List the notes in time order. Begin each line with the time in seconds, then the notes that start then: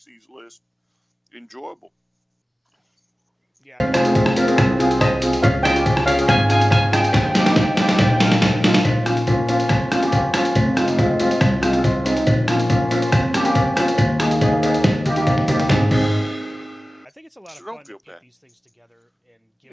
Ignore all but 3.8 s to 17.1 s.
Already playing: F1 C5 F5
3.93 C4 F4 G#4 C5, cross-stick, closed hi-hat, cowbell
4.05 C4 F4 G#4, closed hi-hat
4.15 kick, closed hi-hat, cowbell
4.26 cross-stick
4.36 C4 F4 A#4, closed hi-hat, cowbell
4.48 C4 F4 G#4, closed hi-hat
4.58 C2, kick, cross-stick, closed hi-hat, cowbell
4.79 C4 F4 G#4, closed hi-hat
4.91 closed hi-hat
5.01 C5 D#5, kick, cross-stick, closed hi-hat, cowbell
5.22 C4 F4 G#4, closed hi-hat
5.33 closed hi-hat
5.42 C#2 C#5 F5, kick, closed hi-hat, cowbell
5.63 C#4 F4 G#4 D#5 G5, cross-stick, closed hi-hat, cowbell
5.76 C#4 F4 G4, closed hi-hat
5.86 kick, closed hi-hat, cowbell
5.97 cross-stick
6.06 C#4 F4 G#4 C#5 F5, closed hi-hat, cowbell
6.17 C#4 F4 G#4, closed hi-hat
6.28 G#1 F5 G#5, kick, cross-stick, closed hi-hat, cowbell
6.49 C#4 F4 G#4 F5 G#5, closed hi-hat
6.61 closed hi-hat
6.70 F5 G#5, kick, cross-stick, closed hi-hat, cowbell
6.92 C#4 F4 G#4 D#5 G5, cross-stick, closed hi-hat
7.01 G5, closed hi-hat
7.08 G5
7.13 D#2 G5, kick, snare, closed hi-hat, cowbell
7.24 G5
7.32 A#3 D#4 G5, snare, closed hi-hat, cowbell
7.36 G4 G5
7.46 A#3 D#4 G4 G5, snare, closed hi-hat
7.54 G5, kick, snare, closed hi-hat, cowbell
7.61 G5
7.70 G5
7.76 A#3 D#4 G4 G5, snare, closed hi-hat, cowbell
7.82 G5
7.89 A#3 D#4 G4 G5, snare, closed hi-hat
7.97 A#1 G5, kick, snare, closed hi-hat, cowbell
8.04 G5
8.13 G5
8.19 A#3 D#4 A#4 G5, snare, closed hi-hat
8.32 snare, closed hi-hat
8.42 kick, snare, closed hi-hat, cowbell
8.64 A#3 D#4 F4, snare, closed hi-hat
8.74 snare, closed hi-hat
8.85 A#1, kick, closed hi-hat, cowbell
9.06 A#3 C#4 F4, cross-stick, closed hi-hat
9.17 closed hi-hat
9.27 A#3 C#4 F4, kick, closed hi-hat, cowbell
9.49 A#3 C#4 F4, closed hi-hat, cowbell
9.60 closed hi-hat
9.69 F2, kick, cross-stick, closed hi-hat, cowbell
9.92 A#3 C#4 F4, cross-stick, closed hi-hat
10.02 A#3 C#4 G4, closed hi-hat
10.12 kick, closed hi-hat, cowbell
10.34 A#3 C#4 F4, cross-stick, closed hi-hat, cowbell
10.45 closed hi-hat
10.55 F1, kick, closed hi-hat, cowbell
10.77 G#3 C4 F4, cross-stick, closed hi-hat
10.88 closed hi-hat
10.99 G#3 C4 F4, kick, closed hi-hat, cowbell
11.19 G#3 C4 F4, closed hi-hat, cowbell
11.31 closed hi-hat
11.41 C2, kick, cross-stick, closed hi-hat, cowbell
11.62 G#3 C4 F4, cross-stick, closed hi-hat
11.73 G#3 C4 F4, closed hi-hat
11.84 kick, closed hi-hat, cowbell
12.04 G#3 C4 D#4, closed hi-hat, cowbell
12.17 closed hi-hat
12.27 A#1, kick, closed hi-hat, cowbell
12.48 A#3 C#4 F4, cross-stick, closed hi-hat
12.60 closed hi-hat
12.70 A#3 C#4 F4, kick, closed hi-hat, cowbell
12.91 A#3 C#4 F4, closed hi-hat, cowbell
13.02 closed hi-hat
13.12 F2, kick, cross-stick, closed hi-hat, cowbell
13.34 A#3 C#4 G4, cross-stick, closed hi-hat
13.44 A#3 C#4 G4, closed hi-hat
13.55 kick, closed hi-hat, cowbell
13.77 A#3 C#4 F4, cross-stick, closed hi-hat, cowbell
13.88 closed hi-hat
13.98 D#2, kick, closed hi-hat, cowbell
14.19 A#3 D#4 G#4, cross-stick, closed hi-hat
14.31 closed hi-hat
14.41 A#3 D#4 G#4, kick, closed hi-hat, cowbell
14.63 A#3 D#4 G#4, closed hi-hat, cowbell
14.74 closed hi-hat
14.84 D#2, kick, snare, closed hi-hat, cowbell
15.06 A#3 D#4 G4, closed hi-hat, high tom
15.16 A#3 D#4 G4, closed hi-hat
15.27 kick, closed hi-hat, mid tom, cowbell
15.38 mid tom
15.48 A#3 D#4 G4, closed hi-hat, floor tom, cowbell
15.60 closed hi-hat, floor tom
15.69 G#1 C4 D#4 G#4, kick, snare, cowbell
15.91 G#1 C4 D#4 G#4, kick, crash, cowbell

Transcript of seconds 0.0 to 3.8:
these lists enjoyable. Yeah,